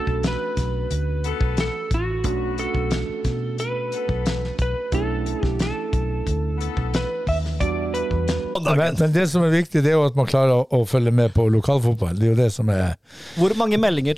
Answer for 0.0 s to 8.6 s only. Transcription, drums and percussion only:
0, 0, Header, 1, 2, 480
1, 0, Start_track
1, 0, Key_signature, 2, "minor"
1, 0, Tempo, 668896
1, 1612, Time_signature, 4, 2, 24, 8
1, 6138, End_track
2, 0, Start_track
2, 0, Title_t, "Drums"
2, 52, Note_on_c, 9, 36, 69
2, 123, Note_off_c, 9, 36, 0
2, 167, Note_on_c, 9, 42, 69
2, 175, Note_on_c, 9, 38, 104
2, 239, Note_off_c, 9, 42, 0
2, 247, Note_off_c, 9, 38, 0
2, 409, Note_on_c, 9, 42, 63
2, 410, Note_on_c, 9, 36, 84
2, 417, Note_on_c, 9, 38, 35
2, 481, Note_off_c, 9, 42, 0
2, 482, Note_off_c, 9, 36, 0
2, 488, Note_off_c, 9, 38, 0
2, 650, Note_on_c, 9, 42, 79
2, 722, Note_off_c, 9, 42, 0
2, 890, Note_on_c, 9, 42, 65
2, 962, Note_off_c, 9, 42, 0
2, 1009, Note_on_c, 9, 36, 89
2, 1081, Note_off_c, 9, 36, 0
2, 1127, Note_on_c, 9, 42, 83
2, 1135, Note_on_c, 9, 38, 107
2, 1199, Note_off_c, 9, 42, 0
2, 1206, Note_off_c, 9, 38, 0
2, 1370, Note_on_c, 9, 36, 82
2, 1370, Note_on_c, 9, 42, 64
2, 1441, Note_off_c, 9, 42, 0
2, 1442, Note_off_c, 9, 36, 0
2, 1606, Note_on_c, 9, 42, 86
2, 1610, Note_on_c, 9, 36, 96
2, 1678, Note_off_c, 9, 42, 0
2, 1682, Note_off_c, 9, 36, 0
2, 1851, Note_on_c, 9, 42, 60
2, 1922, Note_off_c, 9, 42, 0
2, 1970, Note_on_c, 9, 36, 74
2, 2042, Note_off_c, 9, 36, 0
2, 2085, Note_on_c, 9, 42, 82
2, 2093, Note_on_c, 9, 38, 96
2, 2157, Note_off_c, 9, 42, 0
2, 2165, Note_off_c, 9, 38, 0
2, 2328, Note_on_c, 9, 42, 64
2, 2331, Note_on_c, 9, 36, 80
2, 2336, Note_on_c, 9, 38, 35
2, 2400, Note_off_c, 9, 42, 0
2, 2402, Note_off_c, 9, 36, 0
2, 2408, Note_off_c, 9, 38, 0
2, 2572, Note_on_c, 9, 42, 78
2, 2643, Note_off_c, 9, 42, 0
2, 2813, Note_on_c, 9, 42, 60
2, 2885, Note_off_c, 9, 42, 0
2, 2935, Note_on_c, 9, 36, 83
2, 3006, Note_off_c, 9, 36, 0
2, 3054, Note_on_c, 9, 42, 73
2, 3062, Note_on_c, 9, 38, 111
2, 3126, Note_off_c, 9, 42, 0
2, 3134, Note_off_c, 9, 38, 0
2, 3186, Note_on_c, 9, 38, 33
2, 3258, Note_off_c, 9, 38, 0
2, 3290, Note_on_c, 9, 42, 57
2, 3292, Note_on_c, 9, 36, 81
2, 3362, Note_off_c, 9, 42, 0
2, 3364, Note_off_c, 9, 36, 0
2, 3530, Note_on_c, 9, 42, 72
2, 3533, Note_on_c, 9, 36, 107
2, 3602, Note_off_c, 9, 42, 0
2, 3605, Note_off_c, 9, 36, 0
2, 3776, Note_on_c, 9, 42, 63
2, 3848, Note_off_c, 9, 42, 0
2, 3896, Note_on_c, 9, 36, 77
2, 3904, Note_on_c, 9, 38, 30
2, 3968, Note_off_c, 9, 36, 0
2, 3976, Note_off_c, 9, 38, 0
2, 4013, Note_on_c, 9, 42, 78
2, 4021, Note_on_c, 9, 38, 99
2, 4085, Note_off_c, 9, 42, 0
2, 4093, Note_off_c, 9, 38, 0
2, 4255, Note_on_c, 9, 36, 86
2, 4257, Note_on_c, 9, 42, 57
2, 4327, Note_off_c, 9, 36, 0
2, 4328, Note_off_c, 9, 42, 0
2, 4497, Note_on_c, 9, 36, 68
2, 4498, Note_on_c, 9, 42, 72
2, 4569, Note_off_c, 9, 36, 0
2, 4569, Note_off_c, 9, 42, 0
2, 4740, Note_on_c, 9, 42, 63
2, 4812, Note_off_c, 9, 42, 0
2, 4858, Note_on_c, 9, 36, 89
2, 4929, Note_off_c, 9, 36, 0
2, 4977, Note_on_c, 9, 42, 82
2, 4985, Note_on_c, 9, 38, 111
2, 5049, Note_off_c, 9, 42, 0
2, 5057, Note_off_c, 9, 38, 0
2, 5218, Note_on_c, 9, 36, 79
2, 5218, Note_on_c, 9, 46, 71
2, 5290, Note_off_c, 9, 36, 0
2, 5290, Note_off_c, 9, 46, 0
2, 5347, Note_on_c, 9, 38, 34
2, 5419, Note_off_c, 9, 38, 0
2, 5458, Note_on_c, 9, 36, 107
2, 5460, Note_on_c, 9, 42, 84
2, 5530, Note_off_c, 9, 36, 0
2, 5532, Note_off_c, 9, 42, 0
2, 5701, Note_on_c, 9, 42, 67
2, 5773, Note_off_c, 9, 42, 0
2, 5819, Note_on_c, 9, 36, 68
2, 5890, Note_off_c, 9, 36, 0
2, 5940, Note_on_c, 9, 42, 77
2, 5948, Note_on_c, 9, 38, 99
2, 6011, Note_off_c, 9, 42, 0
2, 6019, Note_off_c, 9, 38, 0
2, 6138, End_track
0, 0, End_of_file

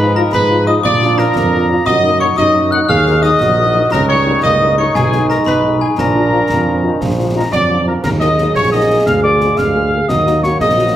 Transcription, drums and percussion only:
0, 0, Header, 1, 2, 480
1, 0, Start_track
1, 0, Key_signature, -6, "minor"
1, 0, Tempo, 342661
1, 1179, Time_signature, 6, 3, 24, 8
1, 15340, End_track
2, 0, Start_track
2, 0, Title_t, "Drums"
2, 462, Note_on_c, 9, 35, 74
2, 462, Note_on_c, 9, 38, 78
2, 602, Note_off_c, 9, 35, 0
2, 602, Note_off_c, 9, 38, 0
2, 1181, Note_on_c, 9, 35, 80
2, 1181, Note_on_c, 9, 38, 80
2, 1321, Note_off_c, 9, 35, 0
2, 1321, Note_off_c, 9, 38, 0
2, 1418, Note_on_c, 9, 38, 59
2, 1558, Note_off_c, 9, 38, 0
2, 1661, Note_on_c, 9, 38, 64
2, 1801, Note_off_c, 9, 38, 0
2, 1900, Note_on_c, 9, 35, 81
2, 1900, Note_on_c, 9, 38, 77
2, 2040, Note_off_c, 9, 35, 0
2, 2040, Note_off_c, 9, 38, 0
2, 2613, Note_on_c, 9, 35, 92
2, 2613, Note_on_c, 9, 38, 80
2, 2754, Note_off_c, 9, 35, 0
2, 2754, Note_off_c, 9, 38, 0
2, 3333, Note_on_c, 9, 35, 86
2, 3333, Note_on_c, 9, 38, 76
2, 3473, Note_off_c, 9, 35, 0
2, 3473, Note_off_c, 9, 38, 0
2, 4049, Note_on_c, 9, 35, 91
2, 4049, Note_on_c, 9, 38, 82
2, 4189, Note_off_c, 9, 35, 0
2, 4189, Note_off_c, 9, 38, 0
2, 4288, Note_on_c, 9, 38, 51
2, 4428, Note_off_c, 9, 38, 0
2, 4526, Note_on_c, 9, 38, 59
2, 4666, Note_off_c, 9, 38, 0
2, 4771, Note_on_c, 9, 35, 80
2, 4771, Note_on_c, 9, 38, 74
2, 4911, Note_off_c, 9, 35, 0
2, 4911, Note_off_c, 9, 38, 0
2, 5493, Note_on_c, 9, 35, 94
2, 5493, Note_on_c, 9, 38, 88
2, 5493, Note_on_c, 9, 49, 31
2, 5633, Note_off_c, 9, 35, 0
2, 5633, Note_off_c, 9, 38, 0
2, 5633, Note_off_c, 9, 49, 0
2, 6214, Note_on_c, 9, 35, 86
2, 6214, Note_on_c, 9, 38, 72
2, 6354, Note_off_c, 9, 35, 0
2, 6354, Note_off_c, 9, 38, 0
2, 6934, Note_on_c, 9, 35, 93
2, 6934, Note_on_c, 9, 38, 81
2, 7074, Note_off_c, 9, 35, 0
2, 7074, Note_off_c, 9, 38, 0
2, 7179, Note_on_c, 9, 38, 53
2, 7319, Note_off_c, 9, 38, 0
2, 7420, Note_on_c, 9, 38, 57
2, 7560, Note_off_c, 9, 38, 0
2, 7656, Note_on_c, 9, 35, 79
2, 7656, Note_on_c, 9, 38, 68
2, 7796, Note_off_c, 9, 35, 0
2, 7796, Note_off_c, 9, 38, 0
2, 8378, Note_on_c, 9, 35, 86
2, 8378, Note_on_c, 9, 38, 77
2, 8518, Note_off_c, 9, 35, 0
2, 8518, Note_off_c, 9, 38, 0
2, 9095, Note_on_c, 9, 35, 78
2, 9095, Note_on_c, 9, 38, 81
2, 9235, Note_off_c, 9, 35, 0
2, 9235, Note_off_c, 9, 38, 0
2, 9818, Note_on_c, 9, 35, 84
2, 9818, Note_on_c, 9, 38, 63
2, 9958, Note_off_c, 9, 35, 0
2, 9958, Note_off_c, 9, 38, 0
2, 10540, Note_on_c, 9, 35, 73
2, 10540, Note_on_c, 9, 38, 69
2, 10680, Note_off_c, 9, 35, 0
2, 10680, Note_off_c, 9, 38, 0
2, 11259, Note_on_c, 9, 35, 86
2, 11259, Note_on_c, 9, 38, 71
2, 11259, Note_on_c, 9, 49, 59
2, 11399, Note_off_c, 9, 35, 0
2, 11399, Note_off_c, 9, 38, 0
2, 11399, Note_off_c, 9, 49, 0
2, 11495, Note_on_c, 9, 38, 61
2, 11635, Note_off_c, 9, 38, 0
2, 11739, Note_on_c, 9, 38, 54
2, 11879, Note_off_c, 9, 38, 0
2, 11973, Note_on_c, 9, 35, 76
2, 11973, Note_on_c, 9, 38, 65
2, 12113, Note_off_c, 9, 35, 0
2, 12113, Note_off_c, 9, 38, 0
2, 12692, Note_on_c, 9, 35, 92
2, 12692, Note_on_c, 9, 38, 81
2, 12832, Note_off_c, 9, 35, 0
2, 12832, Note_off_c, 9, 38, 0
2, 13176, Note_on_c, 9, 38, 54
2, 13316, Note_off_c, 9, 38, 0
2, 13420, Note_on_c, 9, 35, 75
2, 13420, Note_on_c, 9, 38, 69
2, 13560, Note_off_c, 9, 35, 0
2, 13560, Note_off_c, 9, 38, 0
2, 14137, Note_on_c, 9, 35, 82
2, 14137, Note_on_c, 9, 38, 74
2, 14137, Note_on_c, 9, 49, 34
2, 14277, Note_off_c, 9, 35, 0
2, 14277, Note_off_c, 9, 38, 0
2, 14277, Note_off_c, 9, 49, 0
2, 14384, Note_on_c, 9, 38, 56
2, 14524, Note_off_c, 9, 38, 0
2, 14616, Note_on_c, 9, 38, 59
2, 14756, Note_off_c, 9, 38, 0
2, 14851, Note_on_c, 9, 35, 82
2, 14851, Note_on_c, 9, 38, 64
2, 14991, Note_off_c, 9, 35, 0
2, 14991, Note_off_c, 9, 38, 0
2, 15340, End_track
0, 0, End_of_file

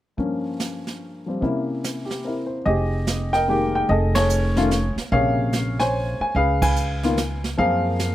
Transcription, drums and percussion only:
0, 0, Header, 1, 2, 480
1, 0, Start_track
1, 0, Key_signature, -4, "minor"
1, 0, Tempo, 411241
1, 214, Time_signature, 3, 2, 24, 8
1, 9509, End_track
2, 0, Start_track
2, 0, Title_t, "Drums"
2, 211, Note_on_c, 9, 36, 30
2, 214, Note_on_c, 9, 25, 42
2, 328, Note_off_c, 9, 36, 0
2, 695, Note_on_c, 9, 44, 48
2, 699, Note_on_c, 9, 38, 49
2, 811, Note_off_c, 9, 44, 0
2, 816, Note_off_c, 9, 38, 0
2, 1015, Note_on_c, 9, 38, 30
2, 1131, Note_off_c, 9, 38, 0
2, 1661, Note_on_c, 9, 36, 31
2, 1665, Note_off_c, 9, 25, 0
2, 1665, Note_on_c, 9, 25, 49
2, 1778, Note_off_c, 9, 36, 0
2, 2149, Note_on_c, 9, 44, 49
2, 2153, Note_on_c, 9, 38, 48
2, 2265, Note_off_c, 9, 44, 0
2, 2270, Note_off_c, 9, 38, 0
2, 2460, Note_on_c, 9, 38, 33
2, 2577, Note_off_c, 9, 38, 0
2, 3107, Note_on_c, 9, 36, 33
2, 3114, Note_off_c, 9, 25, 0
2, 3114, Note_on_c, 9, 25, 49
2, 3224, Note_off_c, 9, 36, 0
2, 3581, Note_on_c, 9, 44, 51
2, 3586, Note_on_c, 9, 38, 59
2, 3698, Note_off_c, 9, 44, 0
2, 3702, Note_off_c, 9, 38, 0
2, 3895, Note_on_c, 9, 38, 36
2, 4012, Note_off_c, 9, 38, 0
2, 4543, Note_on_c, 9, 36, 34
2, 4549, Note_off_c, 9, 25, 0
2, 4549, Note_on_c, 9, 25, 51
2, 4659, Note_off_c, 9, 36, 0
2, 4844, Note_on_c, 9, 51, 66
2, 4849, Note_on_c, 9, 38, 74
2, 4961, Note_off_c, 9, 51, 0
2, 4965, Note_off_c, 9, 38, 0
2, 5013, Note_on_c, 9, 44, 62
2, 5129, Note_off_c, 9, 44, 0
2, 5329, Note_on_c, 9, 38, 37
2, 5445, Note_off_c, 9, 38, 0
2, 5498, Note_on_c, 9, 44, 47
2, 5503, Note_on_c, 9, 38, 59
2, 5615, Note_off_c, 9, 44, 0
2, 5619, Note_off_c, 9, 38, 0
2, 5809, Note_on_c, 9, 38, 38
2, 5926, Note_off_c, 9, 38, 0
2, 5977, Note_on_c, 9, 36, 33
2, 5978, Note_off_c, 9, 25, 0
2, 5978, Note_on_c, 9, 25, 43
2, 6094, Note_off_c, 9, 36, 0
2, 6451, Note_on_c, 9, 44, 52
2, 6456, Note_on_c, 9, 38, 57
2, 6568, Note_off_c, 9, 44, 0
2, 6572, Note_off_c, 9, 38, 0
2, 6767, Note_on_c, 9, 38, 39
2, 6883, Note_off_c, 9, 38, 0
2, 7418, Note_off_c, 9, 25, 0
2, 7418, Note_on_c, 9, 25, 50
2, 7418, Note_on_c, 9, 36, 32
2, 7535, Note_off_c, 9, 36, 0
2, 7726, Note_on_c, 9, 36, 76
2, 7727, Note_on_c, 9, 51, 71
2, 7843, Note_off_c, 9, 36, 0
2, 7844, Note_off_c, 9, 51, 0
2, 7891, Note_on_c, 9, 44, 52
2, 8008, Note_off_c, 9, 44, 0
2, 8208, Note_on_c, 9, 38, 37
2, 8325, Note_off_c, 9, 38, 0
2, 8372, Note_on_c, 9, 44, 52
2, 8377, Note_on_c, 9, 38, 58
2, 8489, Note_off_c, 9, 44, 0
2, 8494, Note_off_c, 9, 38, 0
2, 8686, Note_on_c, 9, 38, 36
2, 8802, Note_off_c, 9, 38, 0
2, 8854, Note_off_c, 9, 25, 0
2, 8854, Note_on_c, 9, 25, 51
2, 8855, Note_on_c, 9, 36, 35
2, 8971, Note_off_c, 9, 36, 0
2, 9328, Note_on_c, 9, 44, 51
2, 9332, Note_on_c, 9, 38, 58
2, 9445, Note_off_c, 9, 44, 0
2, 9449, Note_off_c, 9, 38, 0
2, 9509, Note_off_c, 9, 25, 0
2, 9509, End_track
0, 0, End_of_file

